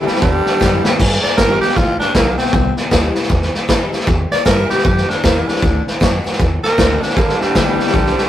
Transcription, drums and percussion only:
0.07 snare
0.15 snare
0.22 kick, snare
0.46 snare
0.61 kick, snare, hi-hat pedal
0.85 snare
1.00 kick, snare, crash
1.12 snare
1.23 snare
1.38 kick, snare, hi-hat pedal
1.62 snare
1.69 snare
1.76 kick, snare
2.00 snare
2.15 kick, snare, hi-hat pedal
2.38 snare
2.46 snare
2.52 kick, snare
2.76 snare
2.91 kick, snare, hi-hat pedal
3.15 snare
3.22 snare
3.30 kick, snare
3.42 snare
3.54 snare
3.69 kick, snare, hi-hat pedal
3.93 snare
4.00 snare
4.07 kick, snare
4.31 snare
4.46 kick, snare, hi-hat pedal
4.70 snare
4.78 snare
4.85 kick, snare
4.97 snare
5.10 snare
5.24 kick, snare, hi-hat pedal
5.48 snare
5.55 snare
5.62 kick, snare
5.87 snare
6.01 kick, snare, hi-hat pedal
6.25 snare
6.32 snare
6.40 kick, snare
6.64 snare
6.78 kick, snare, hi-hat pedal
7.02 snare
7.10 snare
7.17 kick, snare
7.29 snare
7.41 snare
7.55 kick, snare, hi-hat pedal
7.79 snare
7.87 snare
7.94 kick, snare
8.06 snare
8.18 snare

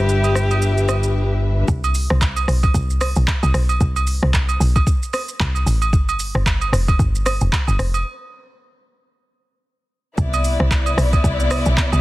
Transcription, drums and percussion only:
0.09 shaker
0.24 high agogo, shaker
0.35 cross-stick, shaker
0.51 high agogo, shaker
0.62 shaker
0.78 shaker
0.89 cross-stick, high agogo, shaker
1.03 shaker
1.68 kick, shaker
1.84 high agogo, shaker
1.95 open hi-hat, shaker
2.10 cross-stick
2.21 kick, clap, low woodblock, shaker
2.36 high agogo, shaker
2.48 cross-stick, open hi-hat, shaker
2.63 kick, high agogo, shaker
2.74 kick, shaker
2.90 shaker
3.01 cross-stick, open hi-hat, high agogo, shaker
3.16 shaker
3.28 kick, clap, low woodblock, shaker
3.43 high agogo, shaker
3.54 cross-stick, open hi-hat, shaker
3.69 high agogo, shaker
3.81 kick, shaker
3.96 high agogo, shaker
4.07 open hi-hat, shaker
4.23 cross-stick
4.34 kick, clap, low woodblock, shaker
4.49 high agogo, shaker
4.61 open hi-hat, shaker
4.76 kick, high agogo, shaker
4.87 kick, shaker
5.03 shaker
5.13 cross-stick, open hi-hat, high agogo, shaker
5.28 shaker
5.40 kick, clap, low woodblock, shaker
5.55 high agogo, shaker
5.67 open hi-hat, shaker
5.82 high agogo, shaker
5.93 kick, shaker
6.09 high agogo, shaker
6.20 open hi-hat, shaker
6.35 cross-stick
6.46 kick, clap, low woodblock, shaker
6.61 high agogo, shaker
6.73 cross-stick, open hi-hat, shaker
6.88 kick, high agogo, shaker
6.99 kick, shaker
7.15 shaker
7.26 cross-stick, open hi-hat, high agogo, shaker
7.41 shaker
7.52 kick, clap, low woodblock, shaker
7.67 high agogo, shaker
7.79 cross-stick, open hi-hat, shaker
7.94 high agogo, shaker
10.18 kick, shaker
10.34 high agogo, shaker
10.44 open hi-hat, shaker
10.60 cross-stick
10.71 kick, clap, low woodblock, shaker
10.86 high agogo, shaker
10.98 cross-stick, open hi-hat, shaker
11.13 kick, high agogo, shaker
11.24 kick, shaker
11.40 shaker
11.51 cross-stick, open hi-hat, high agogo, shaker
11.66 shaker
11.77 kick, clap, low woodblock, shaker
11.92 high agogo, shaker

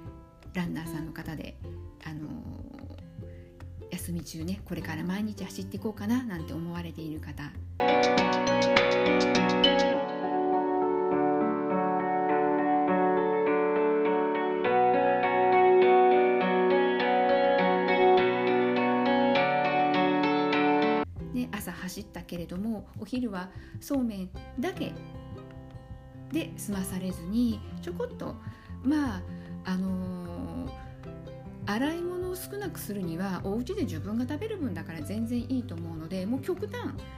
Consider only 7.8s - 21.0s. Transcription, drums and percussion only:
8.03 closed hi-hat, shaker
8.17 kick, closed hi-hat, shaker
8.33 closed hi-hat, shaker
8.47 claves
8.62 closed hi-hat, shaker
8.76 finger snap, kick, closed hi-hat, shaker
8.91 closed hi-hat, shaker
9.20 closed hi-hat, shaker
9.35 kick, closed hi-hat, shaker
9.49 closed hi-hat, shaker
9.64 claves
9.79 closed hi-hat, shaker

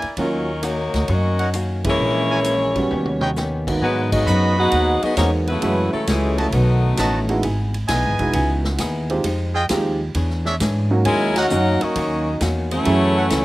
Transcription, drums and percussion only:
0.02 ride
0.17 kick, ride
0.63 hi-hat pedal, ride
0.94 snare, ride
1.08 kick, ride
1.39 ride
1.54 hi-hat pedal, ride
1.84 kick, ride
2.44 hi-hat pedal, ride
2.76 kick, ride
2.91 mid tom
3.06 mid tom
3.21 mid tom
3.36 snare, hi-hat pedal
3.67 kick, crash
3.82 kick
4.12 kick, crash
4.27 hi-hat pedal
4.72 kick, ride
5.02 ride
5.17 kick, snare, hi-hat pedal, ride
5.47 ride
5.62 kick, ride
6.07 kick, snare, hi-hat pedal, ride
6.38 ride
6.52 kick, ride
6.97 kick, snare, hi-hat pedal, ride
7.29 ride
7.43 kick, ride
7.74 ride
7.88 kick, snare, hi-hat pedal, ride
8.19 kick, ride
8.33 kick, ride
8.64 snare
8.78 kick, snare, hi-hat pedal, ride
9.10 ride
9.24 kick, ride
9.69 kick, snare, hi-hat pedal, ride
10.15 kick, ride
10.30 snare
10.45 snare
10.60 kick, snare, hi-hat pedal, ride
11.05 kick, ride
11.36 snare, ride
11.50 hi-hat pedal
11.81 ride
11.96 kick, ride
12.41 kick, snare, hi-hat pedal, ride
12.71 ride
12.85 kick, ride
13.30 kick, snare, hi-hat pedal, ride

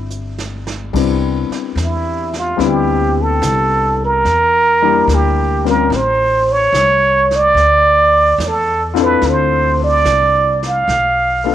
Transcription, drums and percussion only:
0.10 hi-hat pedal
0.38 snare
0.67 snare
0.94 brush sweep, kick, snare, crash
1.52 snare
1.77 snare, hi-hat pedal
2.33 snare
2.60 brush sweep, snare
3.42 snare, hi-hat pedal
4.25 brush sweep, snare
5.09 snare, hi-hat pedal
5.66 snare
5.92 brush sweep, snare
6.74 snare, hi-hat pedal
7.31 snare
7.57 brush sweep, snare
8.40 snare, hi-hat pedal
8.96 snare
9.22 brush sweep, snare
10.05 snare, hi-hat pedal
10.63 snare
10.89 brush sweep, snare

